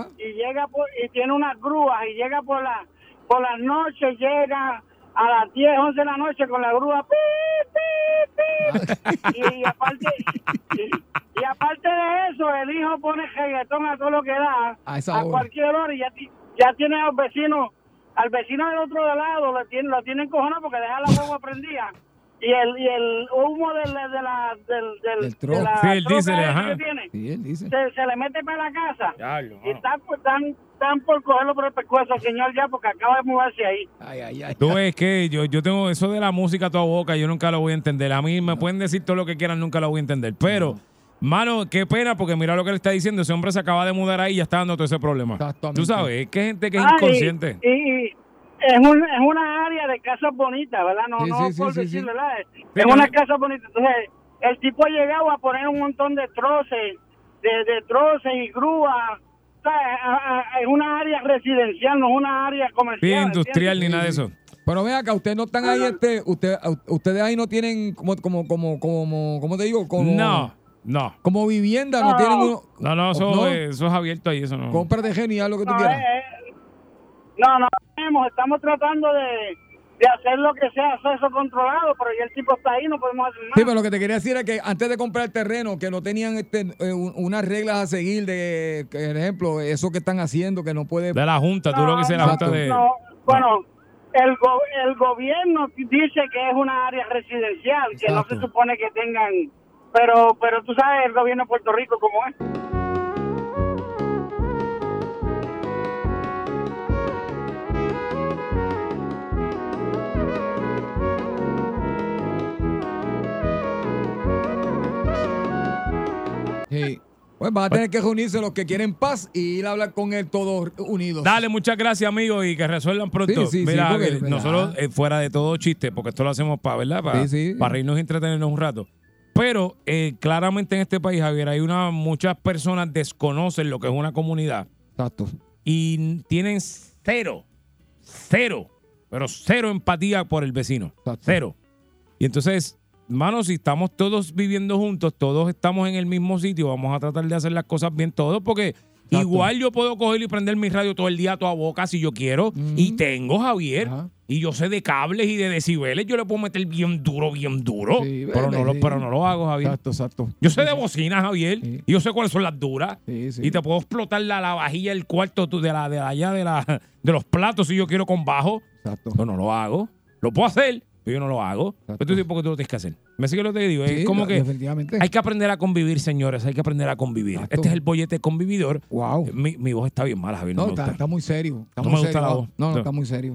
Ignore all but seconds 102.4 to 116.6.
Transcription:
Already playing: C#2 C#4 F#4
102.46 davul high
102.55 davul high
102.64 davul high
102.71 F#2 F#4, davul low
102.86 davul high
102.96 davul high
103.08 davul high
103.12 C#2 G#4
103.17 davul high
103.33 A#4
103.38 davul high
103.48 davul high
103.53 F#2 C#5
103.59 davul low
103.75 A#4, davul high
103.81 B4
103.87 A#4, davul high
103.97 C#2 G#4, davul high
104.18 F#4
104.30 G#4, davul high
104.39 C#2 A#4, davul low
104.47 B4, davul high
104.53 A#4
104.60 davul high
104.71 davul high
104.80 G#1 G#4, davul high
105.02 A#4, davul high
105.14 davul high
105.22 B1 D#4 G#4, davul low
105.43 E4 G#4, davul high
105.53 davul high
105.63 G#1 F#4 B4, davul high
105.75 davul high
105.85 davul high
105.94 davul high
106.04 F#1 C#4 F#4, davul low
106.16 davul high
106.24 davul high
106.36 davul high
106.44 C#2 C#4 G#4, davul high
106.67 F#4, davul high
106.71 A#4
106.79 davul high
106.87 F#1 A#4, davul low
106.92 C#5
106.99 davul high
107.07 F#4, davul high
107.13 A#4
107.19 davul high
107.29 C#2 C#4 G#4, davul high
107.48 D#4, davul high
107.54 F#4
107.61 E4, davul high
107.66 C#2 G#4, davul low
107.73 E4 G#4
107.81 davul high
107.90 G#4, davul high
107.94 B4
108.01 davul high
108.11 E2 G#4 C#5, davul high
108.30 davul high
108.35 G#4 B4
108.41 davul high
108.51 F#2 A#4, davul low
108.56 F#4
108.71 davul high
108.76 E4 G#4
108.82 davul high
108.91 C#2, davul high
108.96 C#4 F#4
109.03 davul high
109.11 davul high
109.22 davul high
109.31 E2 G#3 B3, davul low
109.36 E4 G#4
109.52 F#4, davul high
109.57 D#4
109.73 B1 E4 G#4, davul high
109.94 C#5 E5, davul high
110.06 davul high
110.14 E2 B4 D#5, davul low
110.19 A#4
110.24 B4 C#5
110.31 A#4 D#5
110.35 C#5, davul high
110.57 B1 G#4, davul high
110.62 B4
110.77 G#4, davul high
110.82 B4
110.88 davul high
110.96 F#2 F#3 A#3 A#4, davul low
111.00 C#5
111.17 G#4 B4, davul high
111.23 A#4 C#5
111.31 G#4 B4
111.37 C#2 F#4 A#4, davul high
111.58 davul high
111.68 G#4, davul high
111.73 B4
111.77 C#2 E3 G#3 E4 A#4, davul low
111.88 davul high
111.99 davul high
112.09 davul high
112.19 G#1 E4 G#4, davul high
112.30 davul high
112.40 davul high
112.51 davul high
112.59 E2 E3 G#3 E4 G#4, davul low
112.81 D#4 F#4, davul high
113.03 B1 E4 G#4, davul high
113.22 C#5 E5, davul high
113.35 davul high
113.41 E2 B4 D#5, davul low
113.62 A#4 C#5, davul high
113.83 B1 G#4 B4, davul high
114.04 F#4 A#4, davul high
114.15 G#4 B4, davul high
114.24 F#2 F#3 A#3 A#4 C#5, davul low
114.44 B4 D#5, davul high
114.55 A#4 C#5
114.63 C#2 A#4 C#5, davul high
114.70 A#4 B4
114.75 C#5
114.79 G#4 B4
114.84 davul high
114.92 A#4 C#5
114.96 davul high
115.04 F#2 F#3 A#3 A#4 D#5, davul low
115.11 B4 C#5 E5, davul high
115.15 D#5
115.24 A#4 C#5, davul high
115.44 C#2 C#5, davul high
115.50 F#5
115.57 davul high
115.65 davul high
115.78 davul high
115.86 E2, davul low
115.91 E4 G#4
116.07 davul high
116.12 D#4 F#4
116.26 B1, davul high
116.32 E4 F#4 A#4
116.44 E4 G#4, davul high
116.51 C#5 E5
116.57 davul high

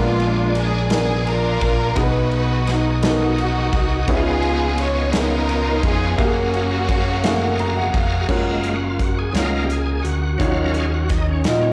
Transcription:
Already playing: A#1 A#2 G#3 B3 D4 F4 G#4 A#4 D5 G#5
0.20 ride
0.55 G#4, ride
0.90 B3 D4 G#4 A#4, snare, ride
1.27 D4 F4 A#4, ride
1.61 A#1, kick, ride
1.95 B1 B2 B3 D#4 F#4 G#4 B4 D#5 F#5, kick, ride
2.32 ride
2.67 D#4, snare, ride
3.02 B3 D#4 F#4 A4, snare, ride
3.11 A#4
3.38 ride
3.73 C2, kick, ride
4.08 C#2 C#3 B3 C#4 D#4 E4 F4 G#4 C#5, kick, ride
4.17 F4
4.43 ride
4.78 C#5, ride
5.12 B3 C#4 D#4 G#4 A#4, snare, ride
5.16 F4
5.49 ride
5.83 F1 G#4, kick, ride
6.18 F#1 A#3 C#4 F#4 G4 G#4 F5 A#5, kick, ride
6.26 G#4
6.54 ride
6.89 kick, ride
7.24 A3 F#4 G#4 F5, snare, ride
7.30 A#3
7.59 A#5, ride
7.77 F#5
7.94 F1 F5, kick, ride
8.29 F#1 G#3 A#3 C#4 F4 F#4 A#4 F5, kick, crash
8.63 closed hi-hat
8.68 F#4
8.84 F4
8.99 F#4, kick, closed hi-hat
9.19 G#4
9.33 C#2 G#3 A#3 C#4 F4 F#4 A#4 F5, snare, closed hi-hat
9.38 A#4
9.64 G4
9.70 G#4, closed hi-hat
10.03 D2 F#4, closed hi-hat
10.38 D#2 D#3 F#3 C#4 D#4 F4 F#4 C#5 F5, kick, closed hi-hat
10.57 A#4
10.73 G#4, closed hi-hat
10.94 F#4
11.09 D#4, kick, snare, closed hi-hat
11.29 C#4
11.44 A#2 A#3 D#4 F4 F#4 D#5, snare, closed hi-hat
11.62 C#4

